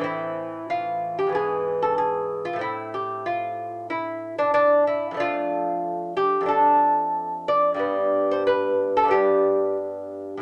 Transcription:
X:1
M:4/4
L:1/16
Q:1/4=93
K:Am
V:1 name="Lute"
E4 F3 G ^G3 A G3 F | E2 G2 F4 E3 D D2 E2 | [K:Ddor] F6 G2 A6 d2- | d3 c B3 A G4 z4 |]
V:2 name="Lute" clef=bass
[A,,E,C]8 [^G,,E,B,]8 | [A,,A,C]16 | [K:Ddor] [F,,A,D]8 [F,,A,D]8 | [G,,G,B,]8 [G,,G,B,]8 |]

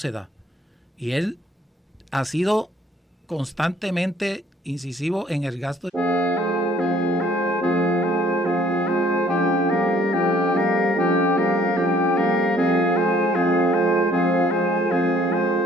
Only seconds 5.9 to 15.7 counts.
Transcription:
X:1
M:4/4
L:1/8
Q:1/4=73
K:Fm
V:1 name="Flute"
f a f a f a f a | g f g f g f g f | f a f a f a f a |]
V:2 name="Oboe"
A c A c A c A c | G B G B G B G B | A c A c A c A c |]
V:3 name="Clarinet"
C F C F C F C F | D B, D B, D B, D B, | C F C F C F C F |]
V:4 name="French horn" clef=bass
F, A, F, A, F, A, F, A, | F, G, F, G, F, G, F, G, | F, A, F, A, F, A, F, A, |]
V:5 name="Bassoon" clef=bass
F,,2 F,,2 F,,2 F,,2 | F,,2 F,,2 F,,2 F,,2 | F,,2 F,,2 F,,2 F,,2 |]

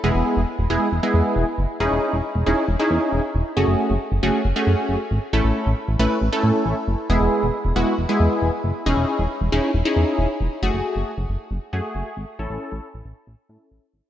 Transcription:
X:1
M:4/4
L:1/16
Q:1/4=136
K:F#dor
V:1 name="Analog polysynth"
[G,B,EG]3 z3 [G,B,EG]2 z [G,B,EG]4 z3 | [CDEG]3 z3 [CDEG]2 z [CDEG]4 z3 | [A,CFG]3 z3 [A,CFG]2 z [A,CFG]4 z3 | [A,CEA]3 z3 [A,CEB]2 z [A,CEA]4 z3 |
[G,B,EG]3 z3 [G,B,EF]2 z [G,B,EG]4 z3 | [CDEG]3 z3 [CDEG]2 z [CDEG]4 z3 | [A,FG]4 z6 [A,FG]3 z3 | [CEA]4 z6 [CEA]3 z3 |]
V:2 name="Analog synth bass" clef=bass
E,,, E,,, z E,,, z E,,, E,,, z E,,, z E,, z E,,, z F,,, z | E,,, E,,, z E,,, z E,,, E,,, z E,,, z E,, z E,,, z E,,, z | F,,, F,,, z F,,, z F,,, F,,, z F,,, z F,, z F,,, z G,,, z | A,,, A,,, z A,,, z A,,, A,,, z A,,, z A,, z A,,, z F,,, z |
E,,, E,,, z E,,, z E,,, E,,, z E,,, z E,, z E,,, z F,,, z | E,,, E,,, z E,,, z E,,, E,,, z E,,, z E,, z E,,, z E,,, z | F,,, F,,, z F,,, z F,,, F,,, z F,,, z F,, z F,,, z G,,, z | A,,, A,,, z A,,, z A,,, A,,, z A,,, z A,, z A,,, z G,,, z |]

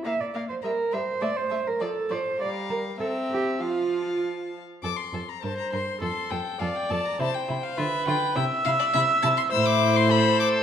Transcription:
X:1
M:2/4
L:1/16
Q:1/4=102
K:F
V:1 name="Violin"
b2 b2 b2 b2 | a2 a2 a2 a2 | b4 b4 | a6 z2 |
d' c'2 b a b c'2 | c'2 g2 f g a b | a g2 f e2 g2 | g2 f d e2 a c' |
[K:Am] e' d'2 c' b2 d'2 |]
V:2 name="Violin"
f2 f2 e2 e2 | e2 e2 d2 d2 | f4 e4 | f6 z2 |
A2 A2 B2 B2 | A2 A2 A2 A2 | E2 E2 F2 F2 | E2 E2 E2 E2 |
[K:Am] E4 A4 |]
V:3 name="Viola"
B,2 B,2 G,2 G,2 | A,2 A,2 F,2 F,2 | G,4 C4 | F,6 z2 |
z4 c4 | A4 d4 | c4 =B4 | e8 |
[K:Am] c8 |]
V:4 name="Cello" clef=bass
e d2 c B2 c2 | d c2 B A2 c2 | d2 B2 A2 G2 | F4 z4 |
F,,2 F,,2 G,,2 G,,2 | F,,2 F,,2 F,,2 F,,2 | C,2 C,2 D,2 D,2 | C,2 C,2 C,2 C,2 |
[K:Am] A,,8 |]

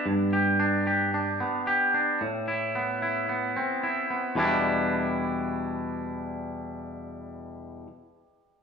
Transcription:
X:1
M:4/4
L:1/8
Q:1/4=111
K:Em
V:1 name="Clean electric guitar"
G,, G D G D B, G D | A,, E B, E B, C E B, | [E,,B,,E,G,DE]8- | [E,,B,,E,G,DE]8 |]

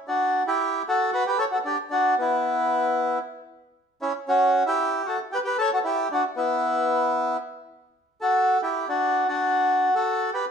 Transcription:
X:1
M:4/4
L:1/16
Q:1/4=114
K:D
V:1 name="Bandoneon"
[DF]3 [EG]3 [FA]2 [FB] [GB] [Ac] [FA] [DG]2 [DF]2 | [B,E]8 z6 [CE]2 | [CF]3 [EG]3 [FA]2 [GB] [GB] [Ac] [FA] [EG]2 [DF]2 | [B,E]8 z6 [FA]2- |
[FA] [EG]2 [DF]3 [DF]4- [DF] [FA]3 [GB]2 |]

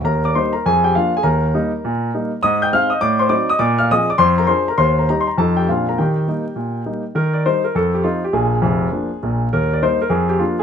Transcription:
X:1
M:4/4
L:1/8
Q:"Swing" 1/4=203
K:Eb
V:1 name="Grand piano"
[Bb] [dd'] [cc'] [Bb] [Aa] [Gg] [Ff] [Aa] | [Bb]6- [Bb] z | [ee'] [gg'] [ff'] [ee'] [dd'] [cc'] [dd'] [ee'] | [dd'] [ff'] [ee'] [dd'] [cc'] [Bb] [cc'] [Bb] |
[cc'] [Bb] (3b c' b [=A=a] [Gg] [Ff] [Bb] | [Gg]6- [Gg] z | B d c B =A G F G | A6- A z |
B d c B A G F z |]
V:2 name="Grand piano" clef=bass
E,,2 [G,B,E]2 F,,2 [F,B,D]2 | E,,2 [G,B,E]2 B,,2 [G,B,E]2 | A,,2 [A,CE]2 =A,,2 [^F,CE]2 | B,,2 [F,CA]2 F,,2 [F,DA]2 |
E,,2 [G,EG]2 [F,,F,CE]2 [B,,A,CD]2 | E,2 [G,B,E]2 B,,2 [G,B,E]2 | E,2 [G,E]2 F,,2 [F,CE]2 | [B,,,B,,]2 [F,,,F,,]2 [F,B,D]2 [B,,,B,,]2 |
E,,2 [G,B,E]2 F,,2 [F,B,D]2 |]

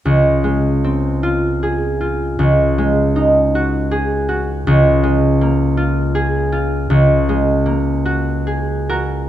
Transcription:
X:1
M:3/4
L:1/8
Q:1/4=79
K:Db
V:1 name="Harp"
D,, A, C F A F | D,, A, E G A G | D,, A, B, F A F | D,, A, B, G A [GB] |]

